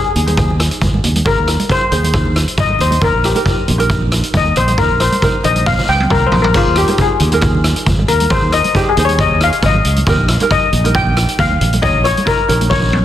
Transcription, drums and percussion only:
0.16 closed hi-hat, low conga
0.27 closed hi-hat, high conga
0.37 kick, cross-stick, closed hi-hat
0.50 low conga
0.60 cross-stick, closed hi-hat
0.71 closed hi-hat
0.82 kick, closed hi-hat, high conga
0.94 high conga
1.04 closed hi-hat, low conga
1.16 closed hi-hat, high conga
1.26 kick, closed hi-hat
1.48 cross-stick, closed hi-hat
1.60 closed hi-hat, high conga
1.69 kick, closed hi-hat
1.92 closed hi-hat, low conga
2.03 closed hi-hat, high conga
2.14 kick, cross-stick, closed hi-hat
2.25 low conga
2.36 cross-stick, closed hi-hat
2.48 closed hi-hat
2.57 kick, closed hi-hat, high conga
2.69 high conga
2.79 closed hi-hat, low conga
2.91 closed hi-hat, high conga
3.02 kick
3.24 cross-stick, closed hi-hat
3.35 closed hi-hat, high conga
3.46 kick, closed hi-hat
3.68 closed hi-hat, low conga
3.80 closed hi-hat, high conga
3.90 kick, cross-stick, closed hi-hat
4.01 low conga
4.12 cross-stick, closed hi-hat
4.23 closed hi-hat
4.34 kick, closed hi-hat, high conga
4.46 high conga
4.56 closed hi-hat, low conga
4.68 closed hi-hat, high conga
4.78 kick, closed hi-hat
5.00 cross-stick, closed hi-hat
5.12 closed hi-hat, high conga
5.22 kick, closed hi-hat
5.44 closed hi-hat, low conga
5.56 closed hi-hat, high conga
5.66 kick, snare
5.78 snare, low conga
6.00 high tom
6.10 kick, mid tom, high conga
6.22 high conga
6.32 floor tom, low conga
6.44 floor tom, high conga
6.54 kick, closed hi-hat, splash
6.76 cross-stick, closed hi-hat
6.88 closed hi-hat, high conga
6.98 kick, closed hi-hat
7.20 closed hi-hat, low conga
7.32 closed hi-hat, high conga
7.41 kick, cross-stick, closed hi-hat
7.55 low conga
7.64 cross-stick, closed hi-hat
7.76 closed hi-hat
7.86 kick, closed hi-hat, high conga
7.99 high conga
8.08 closed hi-hat, low conga
8.20 closed hi-hat, high conga
8.30 kick, closed hi-hat
8.52 cross-stick, closed hi-hat
8.64 closed hi-hat, high conga
8.75 kick, closed hi-hat
8.97 closed hi-hat, low conga
9.09 closed hi-hat, high conga
9.19 kick, cross-stick, closed hi-hat
9.31 low conga
9.41 cross-stick, closed hi-hat
9.52 closed hi-hat
9.63 kick, closed hi-hat, high conga
9.75 high conga
9.85 closed hi-hat
9.96 closed hi-hat, high conga
10.07 kick, closed hi-hat
10.28 cross-stick, closed hi-hat
10.40 closed hi-hat, high conga
10.50 kick, closed hi-hat
10.73 closed hi-hat, low conga
10.85 closed hi-hat, high conga
10.95 kick, cross-stick, closed hi-hat
11.07 low conga
11.17 cross-stick, closed hi-hat
11.28 closed hi-hat
11.39 kick, closed hi-hat, high conga
11.51 high conga
11.61 closed hi-hat, low conga
11.73 closed hi-hat, high conga
11.83 kick, closed hi-hat
12.05 cross-stick, closed hi-hat
12.17 closed hi-hat, high conga
12.27 kick, closed hi-hat
12.49 closed hi-hat, low conga
12.61 closed hi-hat, high conga
12.71 kick, snare
12.82 low conga
12.93 high tom

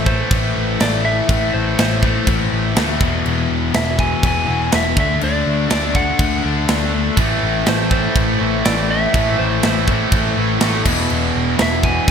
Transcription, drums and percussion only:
0.06 kick
0.31 kick, crash
0.80 snare, crash
1.29 kick, crash
1.78 snare, crash
2.03 kick
2.27 kick, crash
2.76 snare, crash
3.01 kick
3.26 crash
3.74 snare, crash
3.99 kick
4.23 kick, crash
4.72 snare, crash
4.97 kick
5.21 crash
5.70 snare, crash
5.95 kick
6.19 kick, crash
6.68 snare, crash
7.17 kick, crash
7.66 snare, crash
7.91 kick
8.16 kick, crash
8.65 snare, crash
9.14 kick, crash
9.63 snare, crash
9.88 kick
10.12 kick, crash
10.61 snare, crash
10.86 kick, crash
11.10 crash
11.59 snare, crash
11.83 kick

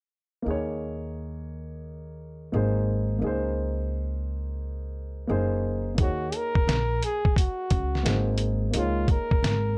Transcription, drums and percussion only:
5.98 kick, closed hi-hat
6.32 closed hi-hat
6.55 kick
6.69 snare, closed hi-hat
7.03 closed hi-hat
7.25 kick
7.36 kick, closed hi-hat
7.70 kick, closed hi-hat
7.95 snare
8.06 snare, closed hi-hat
8.38 closed hi-hat
8.74 closed hi-hat
9.08 kick, closed hi-hat
9.31 kick
9.44 snare, closed hi-hat

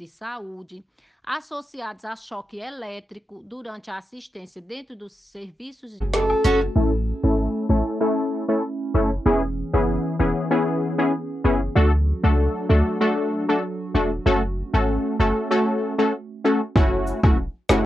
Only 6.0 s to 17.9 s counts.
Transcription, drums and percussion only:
6.13 snare, closed hi-hat
6.30 high woodblock
6.44 closed hi-hat, cabasa
16.76 kick, high woodblock
17.07 cabasa
17.23 kick, high woodblock
17.69 snare, cabasa, high woodblock

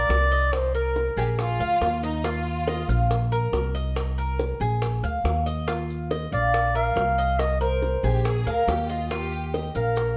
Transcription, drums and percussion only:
0.10 high bongo, low bongo, maracas
0.32 maracas
0.53 high bongo, maracas
0.75 maracas
0.96 high bongo, maracas
1.17 high bongo, maracas
1.39 high bongo, maracas
1.60 high bongo, maracas
1.82 high bongo, low bongo, maracas
2.03 high bongo, maracas
2.24 high bongo, maracas
2.46 maracas
2.67 high bongo, maracas
2.89 maracas
3.11 high bongo, maracas
3.32 maracas
3.53 high bongo, low bongo, maracas
3.75 maracas
3.96 high bongo, maracas
4.19 maracas
4.39 high bongo, maracas
4.61 high bongo, maracas
4.82 high bongo, maracas
5.04 high bongo, maracas
5.25 high bongo, low bongo, maracas
5.47 high bongo, maracas
5.68 high bongo, maracas
5.90 maracas
6.11 high bongo, maracas
6.32 maracas
6.54 high bongo, maracas
6.75 maracas
6.97 high bongo, low bongo, maracas
7.18 maracas
7.39 high bongo, maracas
7.61 maracas
7.82 high bongo, maracas
8.04 high bongo, maracas
8.25 high bongo, maracas
8.46 high bongo, maracas
8.68 high bongo, low bongo, maracas
8.89 high bongo, maracas
9.11 high bongo, maracas
9.32 maracas
9.54 high bongo, maracas
9.75 maracas
9.96 high bongo, maracas

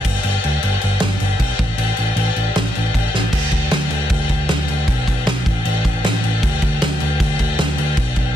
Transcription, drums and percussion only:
0.05 kick, crash
0.23 crash
0.44 crash
0.63 crash
0.81 crash
1.00 snare, crash
1.20 crash
1.40 kick, crash
1.59 kick, crash
1.78 crash
1.97 crash
2.17 crash
2.36 crash
2.56 snare, crash
2.75 crash
2.94 kick, crash
3.14 snare
3.33 kick, crash
3.51 kick, crash
3.71 snare, crash
3.90 crash
4.10 kick, crash
4.29 kick, crash
4.49 snare, crash
4.68 crash
4.88 kick, crash
5.08 kick, crash
5.27 snare, crash
5.46 kick, crash
5.65 crash
5.85 kick, crash
6.04 snare, crash
6.24 crash
6.43 kick, crash
6.62 kick, crash
6.82 snare, crash
7.00 crash
7.20 kick, crash
7.39 kick, crash
7.59 snare, crash
7.78 crash
7.97 kick, crash
8.16 kick, crash

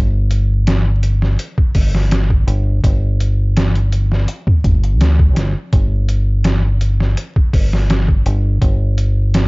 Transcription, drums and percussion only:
0.31 closed hi-hat
0.67 snare, closed hi-hat
1.03 closed hi-hat
1.22 snare
1.39 closed hi-hat
1.58 kick
1.75 kick, open hi-hat
1.95 snare
2.11 snare, closed hi-hat
2.30 kick
2.48 closed hi-hat
2.84 kick, closed hi-hat
3.20 closed hi-hat
3.57 snare, closed hi-hat
3.75 closed hi-hat
3.92 closed hi-hat
4.12 snare
4.28 closed hi-hat
4.47 kick
4.64 kick, closed hi-hat
4.84 closed hi-hat
5.01 snare, closed hi-hat
5.19 kick
5.36 snare, closed hi-hat
5.73 kick, closed hi-hat
6.09 closed hi-hat
6.44 snare, closed hi-hat
6.81 closed hi-hat
7.00 snare
7.17 closed hi-hat
7.36 kick
7.53 kick, open hi-hat
7.73 snare
7.90 snare, closed hi-hat
8.08 kick
8.26 closed hi-hat
8.62 kick, closed hi-hat
8.98 closed hi-hat
9.34 snare, closed hi-hat

